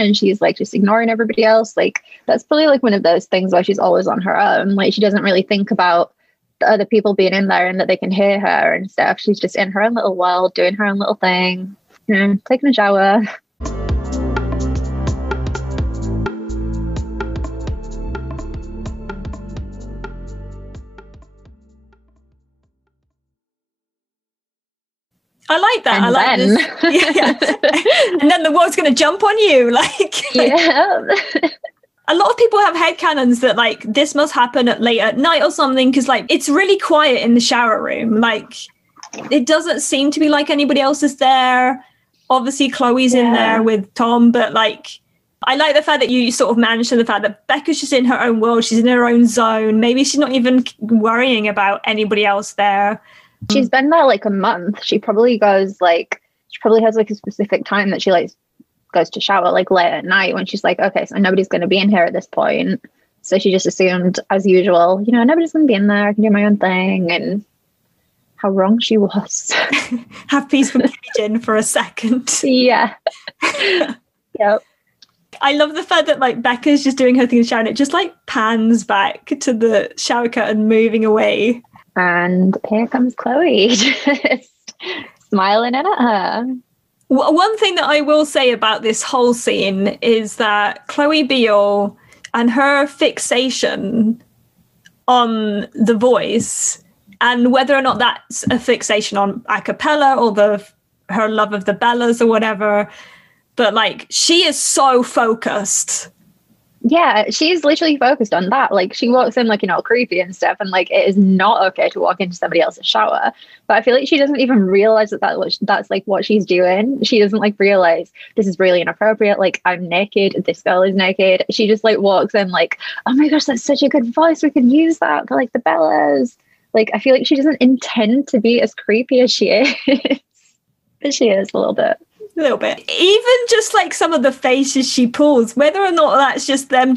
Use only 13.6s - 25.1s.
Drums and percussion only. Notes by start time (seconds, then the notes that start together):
13.66 cross-stick, cabasa, shaker
13.89 kick
14.05 shaker
14.13 cabasa, shaker
14.37 cross-stick
14.52 cross-stick
14.60 cabasa, shaker
14.75 kick, cabasa
14.84 shaker
15.07 kick, cross-stick, cabasa, shaker
15.31 cross-stick
15.47 kick
15.55 cross-stick, cabasa, shaker
15.71 shaker
15.78 kick
15.94 shaker
16.02 shaker
16.26 cross-stick
16.50 shaker
16.73 shaker
16.96 kick, shaker
17.20 cross-stick
17.36 kick
17.44 cross-stick, shaker
17.60 shaker
17.67 kick
17.84 shaker
17.91 shaker
18.15 cross-stick
18.31 cross-stick
18.39 cross-stick, shaker
18.54 kick
18.63 shaker
18.86 kick, cross-stick, shaker
19.09 cross-stick
19.25 kick
19.33 cross-stick, shaker
19.49 shaker
19.57 kick
19.73 shaker
19.81 shaker
20.04 cross-stick
20.28 shaker
20.51 shaker
20.75 kick, shaker
20.98 cross-stick
21.14 kick
21.22 cross-stick, shaker
21.38 shaker
21.45 kick
21.61 shaker
21.69 shaker
21.93 cross-stick
22.08 cross-stick
22.16 cross-stick, shaker
22.32 kick
22.40 shaker
22.63 kick, cross-stick, shaker
22.87 cross-stick
23.03 kick
23.10 cross-stick, shaker
23.26 shaker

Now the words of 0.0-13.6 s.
and she's like just ignoring everybody else. Like that's probably like one of those things where she's always on her own. Like she doesn't really think about the other people being in there and that they can hear her and stuff. She's just in her own little world, doing her own little thing, you know, taking a shower.